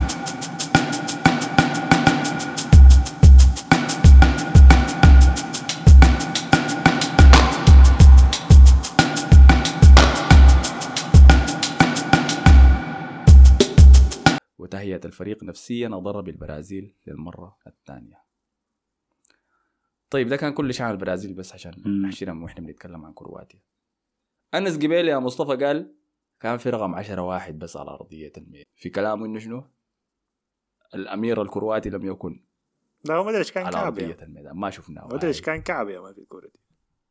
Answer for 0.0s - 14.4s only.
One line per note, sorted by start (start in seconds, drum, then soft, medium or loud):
0.09 shaker medium
0.26 shaker medium
0.42 shaker medium
0.60 shaker medium
0.75 cross-stick medium
0.75 shaker medium
0.92 shaker medium
1.08 shaker medium
1.25 cross-stick medium
1.25 shaker medium
1.41 shaker medium
1.58 cross-stick medium
1.58 shaker soft
1.74 shaker soft
1.91 cross-stick medium
1.91 shaker medium
2.07 cross-stick medium
2.07 shaker medium
2.24 shaker soft
2.40 shaker soft
2.57 shaker medium
2.73 kick loud
2.73 shaker medium
2.90 shaker medium
3.06 shaker medium
3.23 kick loud
3.23 shaker medium
3.39 shaker medium
3.56 shaker medium
3.72 cross-stick medium
3.72 shaker medium
3.89 shaker medium
4.04 kick medium
4.04 shaker medium
4.22 cross-stick medium
4.22 shaker soft
4.38 shaker soft
4.55 kick loud
4.55 shaker medium
4.70 cross-stick medium
4.70 shaker medium
4.88 shaker medium
5.03 kick medium
5.03 cross-stick medium
5.03 shaker soft
5.21 shaker medium
5.36 shaker medium
5.54 shaker medium
5.69 closed hi-hat medium
5.69 shaker medium
5.87 kick loud
5.87 shaker medium
6.02 cross-stick medium
6.02 shaker medium
6.20 shaker medium
6.35 closed hi-hat medium
6.35 shaker medium
6.53 cross-stick medium
6.53 shaker medium
6.68 shaker medium
6.86 cross-stick loud
6.86 shaker soft
7.01 closed hi-hat medium
7.01 shaker soft
7.19 kick loud
7.19 cross-stick medium
7.19 shaker medium
7.34 cross-stick loud
7.34 clap loud
7.34 shaker medium
7.52 shaker medium
7.67 kick medium
7.67 closed hi-hat medium
7.67 shaker soft
7.85 shaker medium
8.00 kick loud
8.00 shaker medium
8.17 shaker medium
8.33 closed hi-hat medium
8.33 shaker medium
8.50 kick medium
8.50 shaker medium
8.66 shaker medium
8.83 shaker soft
8.99 cross-stick medium
8.99 closed hi-hat medium
8.99 shaker medium
9.16 shaker medium
9.32 kick medium
9.32 shaker medium
9.49 cross-stick medium
9.49 shaker soft
9.65 closed hi-hat medium
9.65 shaker medium
9.82 kick loud
9.82 shaker medium
9.98 cross-stick medium
9.98 clap loud
9.98 shaker medium
10.15 shaker medium
10.31 kick medium
10.31 cross-stick medium
10.31 closed hi-hat medium
10.31 shaker soft
10.48 shaker medium
10.64 shaker medium
10.81 shaker medium
10.97 closed hi-hat medium
10.97 shaker medium
11.14 kick medium
11.14 shaker medium
11.30 cross-stick medium
11.30 shaker medium
11.47 shaker soft
11.63 closed hi-hat medium
11.63 shaker medium
11.80 cross-stick loud
11.80 shaker medium
11.96 shaker medium
12.13 cross-stick medium
12.13 shaker soft
12.29 closed hi-hat medium
12.29 shaker medium
12.46 kick loud
12.46 cross-stick medium
12.46 shaker medium
13.28 kick loud
13.28 shaker medium
13.45 shaker medium
13.60 closed hi-hat medium
13.60 high bongo medium
13.60 shaker medium
13.78 kick loud
13.78 shaker medium
13.94 shaker medium
14.11 shaker medium
14.26 cross-stick medium
14.26 closed hi-hat medium
14.26 shaker medium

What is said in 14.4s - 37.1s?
وتهيئة الفريق نفسيا أضر بالبرازيل للمرة الثانية. طيب ده كان كل شعر البرازيل بس عشان مم. نحشرهم وإحنا بنتكلم عن كرواتيا. أنس قبيل يا مصطفى قال كان في رقم 10 واحد بس على أرضية المياه في كلامه إنه شنو؟ الأمير الكرواتي لم يكن. لا هو ما أدري إيش كان كعب الميدان. ما شفناه ما أدري إيش كان كعب يا ما في الكوره دي.